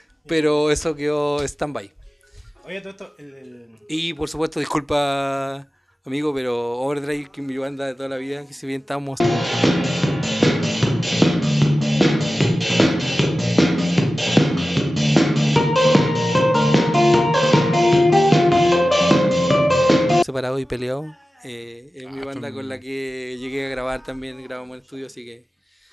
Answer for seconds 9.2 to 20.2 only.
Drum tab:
CC |x-------|--------|--------|--------|
HH |-oxoxoxo|xoxoxoxo|xoxoxoxo|xoxoxoxo|
SD |--o---o-|--o---o-|--o---o-|--o---o-|
BD |o-o-o-o-|o-o-o-o-|o-o-o-o-|o-o-o-o-|

CC |--------|--------|--------|
HH |xoxoxoxo|xoxoxoxo|xoxoxoxo|
SD |--o---o-|--o---o-|--o---o-|
BD |o-o-o-o-|o-o-o-oo|--o-o-o-|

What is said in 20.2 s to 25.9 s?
separados y peleados, eh, es mi Ah, banda tú- con la que llegué a grabar también, grabamos en estudio, así que